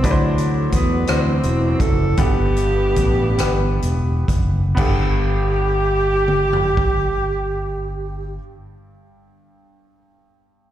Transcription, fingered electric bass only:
\new Staff \with { instrumentName = "Fingered electric bass" } { \clef bass \time 6/8 \key g \major \tempo 4. = 40 d,4 e,8 d,8 e,,8 fis,,8 | g,,4 a,,8 g,,8 e,,8 fis,,8 | g,,2.~ | g,,2. | }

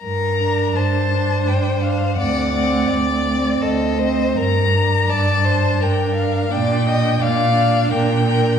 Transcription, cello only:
\new Staff \with { instrumentName = "Cello" } { \clef bass \time 3/4 \key g \minor \tempo 4 = 84 g,4 g,4 g,4 | d,4 d,4 d,4 | g,4 g,4 g,4 | bes,4 bes,4 bes,4 | }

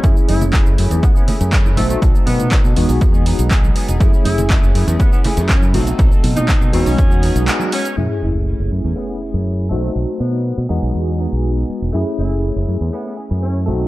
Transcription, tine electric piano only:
\new Staff \with { instrumentName = "Tine electric piano" } { \time 4/4 \key fis \dorian \tempo 4 = 121 <a cis' e' gis'>2.~ <a cis' e' gis'>8 <a dis' fis' c''>8~ | <a dis' fis' c''>4. <gis b dis' fis'>2~ <gis b dis' fis'>8 | <a cis' e' gis'>2.~ <a cis' e' gis'>8 <a c' dis' fis'>8~ | <a c' dis' fis'>4. <gis b dis' fis'>2~ <gis b dis' fis'>8 |
<a cis' e' gis'>2.~ <a cis' e' gis'>8 <a dis' fis' c''>8~ | <a dis' fis' c''>4. <gis b dis' fis'>2~ <gis b dis' fis'>8 | <a cis' e' gis'>2.~ <a cis' e' gis'>8 <a c' dis' fis'>8 | }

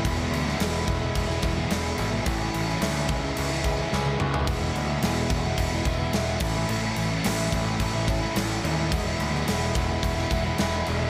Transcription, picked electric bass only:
\new Staff \with { instrumentName = "Picked electric bass" } { \clef bass \time 4/4 \key e \mixolydian \tempo 4 = 108 e,,8 d,8 e,,8 e,,8 e,,8 e,,8 e,,8 gis,,8 | a,,8 a,,8 d,8 cis,8 cis,4 cis,8 cis,8 | e,,8 d,8 e,,8 e,,8 e,,8 e,,8 e,,8 a,,8 | a,,8 a,,8 a,,8 a,,8 a,,4 a,,8 dis,8 |
e,,8 d,8 e,,8 e,,8 e,,8 e,,8 e,,8 e,,8 | }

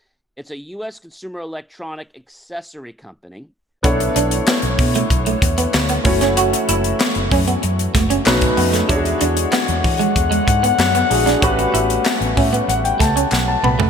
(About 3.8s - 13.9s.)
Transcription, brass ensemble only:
\new Staff \with { instrumentName = "Brass ensemble" } { \time 4/4 \key b \minor \tempo 4 = 95 << { <d a cis''>2.~ <d a cis''>8 e8~ | e2. cis4 | <d gis cis''>1 | <g b cis'>1 | } \\ { e'2.~ e'8 fis'8~ | fis'2. dis'4 | fis''1~ | fis''1 | } >> }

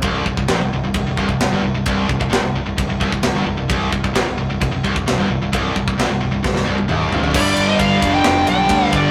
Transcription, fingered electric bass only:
\new Staff \with { instrumentName = "Fingered electric bass" } { \clef bass \time 4/4 \key c \minor \tempo 4 = 131 c,,8 c,,16 c,,16 bes,,16 c,,16 c,,16 c,,16 c,,16 c,,16 c,,16 c,,16 c,,16 g,,16 c,,16 c,,16 | c,,8 c,,16 c,,16 bes,,16 c,,16 c,,16 c,,16 c,,16 c,,16 c,,16 c,,16 c,,16 g,,16 c,,16 c,,16 | c,,8 c,,16 c,,16 bes,,16 c,,16 c,,16 c,,16 c,,16 c,,16 c,,16 c,,16 c,,16 g,,16 c,,16 c,,16 | c,,8 c,,16 c,,16 bes,,16 c,,16 c,,16 c,,16 c,,16 c,,16 c,,16 c,,16 ees,,8 aes,,16 d,,16 |
g,,8 g,,8 g,,8 f,,8 f,,8 b,,8 d,8 g,,8 | }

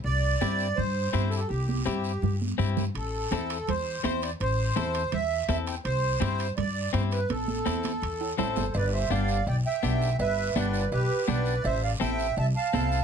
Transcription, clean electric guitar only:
\new Staff \with { instrumentName = "Clean electric guitar" } { \time 4/4 \key a \minor \tempo 4 = 166 r4 <c' e' g'>8 r4. <c' e' g'>8 r8 | r4 <c' e' g'>8 r4. <c' e' g'>8 r8 | r4 <c' e' a'>8 r4. <c' e' c''>8 r8 | r4 <c' e' a'>8 r4. <c' e' a'>8 r8 |
r4 <c' e' g'>8 r4. <c' e' g'>8 r8 | r4 <c' e' a'>8 r4. <c' e' a'>8 r8 | r4 <b d' g'>8 r4. <b d' g'>8 r8 | r4 <b d' g'>8 r4. <b d' g'>8 r8 |
r4 <c' e' a'>8 r4. <c' e' a'>8 r8 | }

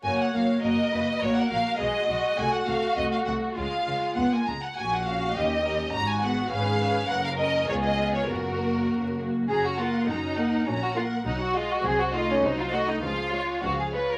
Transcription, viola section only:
\new Staff \with { instrumentName = "Viola section" } { \time 2/4 \key fis \major \tempo 4 = 102 <ais fis'>8 <ais fis'>8 <ais fis'>8 <ais fis'>8 | <ais fis'>8 <ais fis'>8 <gis fis'>8 <gis fis'>8 | <a ges'>8 <a ges'>8 <a ges'>8 <a ges'>8 | <gis gis'>8 <gis gis'>8 b16 ais16 gis8 |
r8 <cis' fis'>8 <cis' g'>8 <cis' g'>8 | r8 <b gis'>8 <cis' b'>8 <cis' b'>8 | r8 <cis' ais'>8 <b eis'>8 <b eis'>8 | r8 <ais fis'>4 <ais fis'>8 |
<cis' fis'>8 <ais ais'>8 <cis' fis'>8 <ais ais'>8 | <cis' fis'>8 <ais ais'>8 <fis fis'>8 <gis gis'>8 | <ges ges'>8 <a ees'>8 <ges ges'>8 <a ees'>8 | <eis gis'>8 <gis eis'>8 <eis gis'>8 <gis eis'>8 | }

